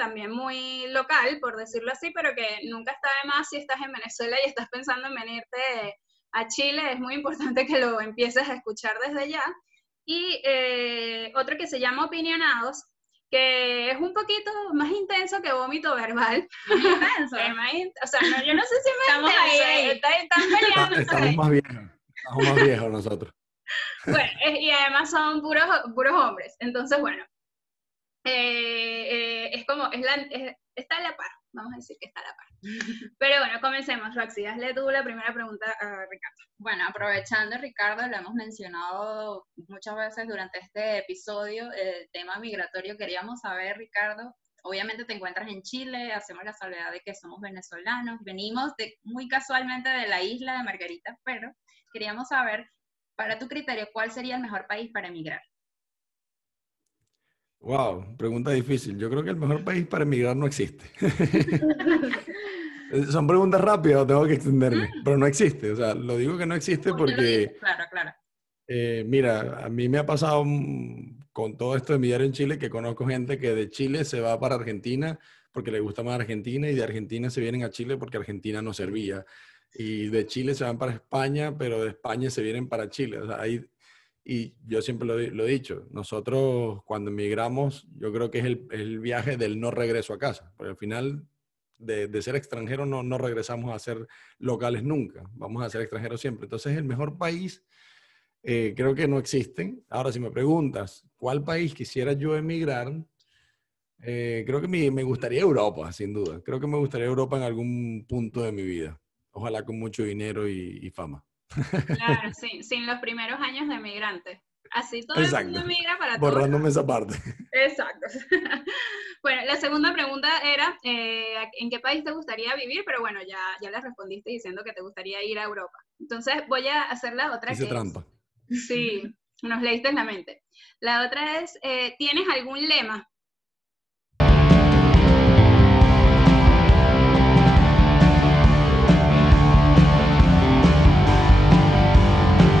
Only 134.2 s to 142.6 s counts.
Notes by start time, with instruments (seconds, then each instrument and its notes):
Already playing: overdriven electric guitar D3 A3 D4
134.28 picked electric bass D2, kick, ride
134.50 picked electric bass D2, snare, ride
134.72 picked electric bass C2, ride
134.93 picked electric bass C2, overdriven electric guitar C3 G3 C4, kick, snare
135.06 snare
135.27 high tom
135.38 picked electric bass A2, mid tom
135.59 picked electric bass G2, floor tom
135.71 floor tom
135.81 picked electric bass C2, overdriven electric guitar C3 G3 C4 E4, kick, open hi-hat
136.03 picked electric bass C2, overdriven electric guitar G3 C4 E4, kick
136.16 snare
136.26 picked electric bass C2, overdriven electric guitar C3 G3 C4 E4, snare, open hi-hat
136.47 picked electric bass E2, overdriven electric guitar G3 C4 E4, kick
136.69 picked electric bass C2, kick, open hi-hat
136.92 picked electric bass C2
137.12 picked electric bass C2, overdriven electric guitar C3 G3 C4 E4, snare
137.34 overdriven electric guitar G3 C4 E4, snare
137.46 snare
137.56 picked electric bass D2, overdriven electric guitar D3 A3 D4, kick, crash
137.78 picked electric bass D2, kick
138.00 picked electric bass D2, overdriven electric guitar D3 A3 D4, snare, open hi-hat
138.22 picked electric bass D2, overdriven electric guitar D3 A3 D4
138.44 picked electric bass D2, overdriven electric guitar D3 A3 D4, kick, open hi-hat
138.67 picked electric bass C2
138.88 picked electric bass D2, overdriven electric guitar D3 A3 D4, snare, open hi-hat
139.10 picked electric bass D2, overdriven electric guitar D3 A3 D4
139.31 picked electric bass D2, overdriven electric guitar D3 A3 D4, kick, open hi-hat
139.54 picked electric bass D2, kick
139.75 picked electric bass D2, overdriven electric guitar D3 A3 D4, snare, open hi-hat
139.97 picked electric bass D2, overdriven electric guitar D3 A3 D4
140.10 snare
140.18 picked electric bass F2, overdriven electric guitar D3 A3 D4, kick, open hi-hat
140.42 picked electric bass C3
140.63 picked electric bass D2, overdriven electric guitar D3 A3 D4, snare, open hi-hat
140.85 picked electric bass G1, overdriven electric guitar G2 D3 G3, kick
141.06 picked electric bass G1, overdriven electric guitar G2 D3 G3, open hi-hat
141.29 picked electric bass G1, kick
141.50 picked electric bass G1, overdriven electric guitar G2 D3 G3, snare, open hi-hat
141.73 picked electric bass G1, overdriven electric guitar G2 D3 G3
141.95 picked electric bass G1, overdriven electric guitar G2 D3 G3, kick, open hi-hat
142.18 picked electric bass F1
142.39 picked electric bass G1, overdriven electric guitar G2 D3 G3, snare, open hi-hat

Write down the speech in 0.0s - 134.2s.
también muy local, por decirlo así, pero que nunca está de más si estás en Venezuela y estás pensando en venirte a Chile, es muy importante que lo empieces a escuchar desde ya. Y eh, otro que se llama Opinionados, que es un poquito más intenso que vómito verbal. Intenso. Es más in- o sea, no, yo no sé si me Estamos ahí, intenso, ahí. está- están Está- peleando. Estamos más viejos. Estamos más viejos nosotros. Bueno, y además son puros, puros hombres. Entonces, bueno, eh, eh, es como, es la, es- está a la par, vamos a decir que está a la par. Pero bueno, comencemos, Roxy, hazle tú la primera pregunta a Ricardo. Bueno, aprovechando, Ricardo, lo hemos mencionado muchas veces durante este episodio, el tema migratorio. Queríamos saber, Ricardo, obviamente te encuentras en Chile, hacemos la salvedad de que somos venezolanos, venimos de, muy casualmente de la isla de Margarita, pero queríamos saber, para tu criterio, ¿cuál sería el mejor país para emigrar? Wow, pregunta difícil. Yo creo que el mejor país para emigrar no existe. Son preguntas rápidas, tengo que extenderme, pero no existe. O sea, lo digo que no existe porque... Claro, claro. Eh, mira, a mí me ha pasado mm, con todo esto de mi diario en Chile que conozco gente que de Chile se va para Argentina porque le gusta más Argentina y de Argentina se vienen a Chile porque Argentina no servía. Y de Chile se van para España, pero de España se vienen para Chile. O sea, hay, y yo siempre lo, lo, he dicho, nosotros cuando emigramos, yo creo que es el, el, viaje del no regreso a casa, porque al final de, de ser extranjero no, no, regresamos a ser locales nunca, vamos a ser extranjeros siempre. Entonces el mejor país eh, creo que no existen. Ahora, si me preguntas, ¿cuál país quisiera yo emigrar? Eh, creo que me, me gustaría Europa, sin duda. Creo que me gustaría Europa en algún punto de mi vida. Ojalá con mucho dinero y, y fama. Claro, sí, sin los primeros años de migrante. Así todo Exacto. el mundo migra para todo. Borrándome esa parte. Exacto. bueno, la segunda pregunta era, eh, ¿en qué país te gustaría vivir? Pero bueno, ya, ya le respondiste diciendo que te gustaría ir a Europa. Entonces voy a hacer la otra. Hice que trampa. Es, sí, nos leíste en la mente. La otra es, eh, ¿tienes algún lema?